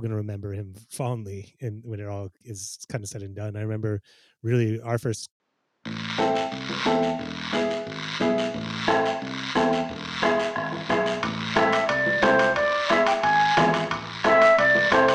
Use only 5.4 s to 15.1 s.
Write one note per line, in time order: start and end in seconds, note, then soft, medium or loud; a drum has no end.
5.85 6.39 A1 medium
5.85 long guiro medium
6.18 6.42 C4 medium
6.18 6.42 E4 medium
6.18 6.43 A4 medium
6.18 high conga medium
6.18 short guiro medium
6.35 short guiro medium
6.52 6.79 C2 medium
6.52 long guiro medium
6.69 high conga medium
6.85 7.13 E2 medium
6.85 7.10 C4 medium
6.85 7.10 E4 medium
6.85 7.10 A4 medium
6.85 high conga medium
6.85 short guiro medium
7.03 short guiro medium
7.19 7.73 E1 medium
7.19 long guiro medium
7.53 7.76 B3 medium
7.53 7.77 E4 medium
7.53 7.77 G#4 medium
7.53 high conga medium
7.53 short guiro medium
7.71 short guiro medium
7.86 8.13 G#1 medium
7.86 long guiro medium
8.20 8.47 B1 medium
8.20 8.44 B3 medium
8.20 8.44 E4 medium
8.20 8.45 G#4 medium
8.20 high conga medium
8.20 short guiro medium
8.38 short guiro medium
8.54 9.08 A1 medium
8.54 bombo low medium
8.54 long guiro medium
8.88 9.11 C4 medium
8.88 9.11 E4 medium
8.88 9.12 A4 medium
8.88 bombo rim medium
8.88 high conga medium
8.88 short guiro medium
9.05 short guiro medium
9.22 9.48 C2 medium
9.22 long guiro medium
9.55 9.82 E2 medium
9.55 9.79 C4 medium
9.55 9.79 E4 medium
9.55 9.79 A4 medium
9.55 bombo low medium
9.55 bombo rim medium
9.55 high conga medium
9.55 short guiro medium
9.73 short guiro medium
9.89 10.43 E1 medium
9.89 bombo low medium
9.89 long guiro medium
10.22 10.46 B3 medium
10.22 10.46 E4 medium
10.22 10.46 G#4 medium
10.22 bombo rim medium
10.22 high conga medium
10.22 short guiro medium
10.40 short guiro medium
10.56 10.83 G#1 medium
10.56 bombo rim medium
10.56 long guiro medium
10.72 high conga medium
10.89 11.16 B1 medium
10.89 11.13 B3 medium
10.89 11.13 E4 medium
10.89 11.13 G#4 medium
10.89 bombo low medium
10.89 bombo rim medium
10.89 high conga medium
10.89 short guiro medium
11.06 short guiro medium
11.23 11.77 A1 medium
11.23 bombo low medium
11.23 high timbale medium
11.23 long guiro medium
11.55 11.80 C4 medium
11.55 11.80 E4 medium
11.55 11.80 A4 medium
11.55 11.87 E5 medium
11.55 bombo rim medium
11.55 high conga medium
11.55 high timbale medium
11.55 short guiro medium
11.73 high timbale medium
11.73 short guiro medium
11.88 12.16 C2 medium
11.88 12.24 D5 medium
11.88 high timbale medium
11.88 long guiro medium
12.06 high conga medium
12.22 12.57 C2 medium
12.22 12.46 C4 medium
12.22 12.47 E4 medium
12.22 12.47 A4 medium
12.22 12.55 C5 medium
12.22 bombo low medium
12.22 bombo rim medium
12.22 high conga medium
12.22 high timbale medium
12.22 low timbale medium
12.22 short guiro medium
12.39 high timbale medium
12.39 short guiro medium
12.55 13.11 E1 medium
12.55 12.87 D5 medium
12.55 bombo low medium
12.55 high timbale medium
12.55 long guiro medium
12.89 13.14 B3 medium
12.89 13.14 E4 medium
12.89 13.15 G#4 medium
12.89 13.05 E5 medium
12.89 bombo rim medium
12.89 high conga medium
12.89 high timbale medium
12.89 short guiro medium
13.06 13.13 G5 medium
13.06 high timbale medium
13.06 short guiro medium
13.22 13.50 G#1 medium
13.22 13.70 G#5 loud
13.22 high timbale medium
13.22 long guiro medium
13.57 13.91 G#1 medium
13.57 13.81 B3 medium
13.57 13.81 E4 medium
13.57 13.81 G#4 medium
13.57 bombo low medium
13.57 bombo rim medium
13.57 high conga medium
13.57 low conga medium
13.57 high timbale medium
13.57 low timbale medium
13.57 short guiro medium
13.74 high timbale medium
13.74 short guiro medium
13.91 14.45 A1 medium
13.91 bombo low medium
13.91 high timbale medium
13.91 long guiro medium
14.24 14.48 C4 medium
14.24 14.49 E4 medium
14.24 14.49 A4 medium
14.24 14.57 E5 loud
14.24 bombo rim medium
14.24 high conga medium
14.24 high timbale medium
14.24 short guiro medium
14.42 high timbale medium
14.42 short guiro medium
14.58 14.85 C2 medium
14.58 14.90 D5 medium
14.58 high timbale medium
14.58 long guiro medium
14.75 high conga medium
14.91 15.15 C2 loud
14.91 15.15 C4 medium
14.91 15.15 E4 medium
14.91 15.15 A4 medium
14.91 15.15 C5 medium
14.91 bombo low medium
14.91 bombo rim medium
14.91 high conga medium
14.91 high timbale medium
14.91 short guiro medium
15.08 high timbale medium
15.08 short guiro medium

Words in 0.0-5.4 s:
going to remember him fondly and when it all is kind of said and done. I remember really our first